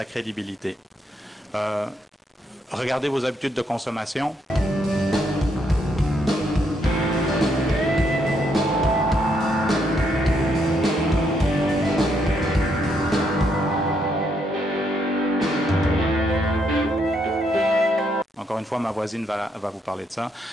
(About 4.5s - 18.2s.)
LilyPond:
<<
  \new Staff \with { instrumentName = "Flute" } { \time 4/4 \key a \minor \tempo 4 = 105 d''8 d''4 r2 r8 | c''8. d''8. e''4. r8 e''8 | a''4 r2. | d''8. e''16 d''8. c''16 b'2~ |
b'2. r4 | r8 c''16 c''4 e''16 fis''8 e''4 c''8 | }
  \new Staff \with { instrumentName = "Tonewheel organ" } { \time 4/4 \key a \minor r1 | <a c' e' a' c''>1~ | <a c' e' a' c''>1 | <g b d' g' b'>1~ |
<g b d' g' b'>1 | <a c' e' a' c''>1 | }
  \new Staff \with { instrumentName = "Overdriven electric guitar" } { \time 4/4 \key a \minor r1 | <a, e c' e' a'>4. <a, e c' e' a'>4. <a, e c' e' a'>4 | <a, e c' e' a'>4. <a, e c' e' a'>4. <a, e c' e' a'>4 | <g, d g b d' g'>4. <g, d g b d' g'>4. <g, d g b d' g'>4 |
<g, d g b d' g'>4. <g, d g b d' g'>4. <g, d g b d' g'>4 | <a, a>4 a,16 <d d'>16 a,8 r16 a,8 <g g'>4~ <g g'>16 | }
  \new Staff \with { instrumentName = "Picked electric bass" } { \clef bass \time 4/4 \key a \minor g,4 g,,8 r16 b,,8. d,8 r16 g,,8 r16 | a,,4 c,8 r16 fis,,8. fis,,8. a,,8. | a,4 a,,8 r16 c,8. e,8 r16 e,8 r16 | g,,4 b,,8 r16 e,,8. e,,8. g,,8. |
r1 | r1 | }
  \new DrumStaff \with { instrumentName = "Drums" } \drummode { \time 4/4 <hho bd>8 hho8 <hho sn>8 <hho bd>8 <hho bd>8 <hho bd>8 <hho sn>8 <hho bd>8 | <hho bd>8 hho16 sn16 <hho sn>8 <hho bd>8 <hho bd>8 hho8 <hho sn>8 <hho bd>8 | <hho bd>8 hho8 <hho sn>8 <hho bd>8 <hho bd>8 hho8 <hho sn>8 <hho bd>8 | <hho bd>8 hho16 sn16 <hho sn>8 <hho bd>16 sn16 <hho bd>8 hho8 <hho sn>8 <hho bd>8 |
r4 r4 r4 sn8 toml16 tomfh16 | r4 r4 r4 r4 | }
>>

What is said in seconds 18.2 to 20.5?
Encore une fois, ma voisine va, vous parler de ça.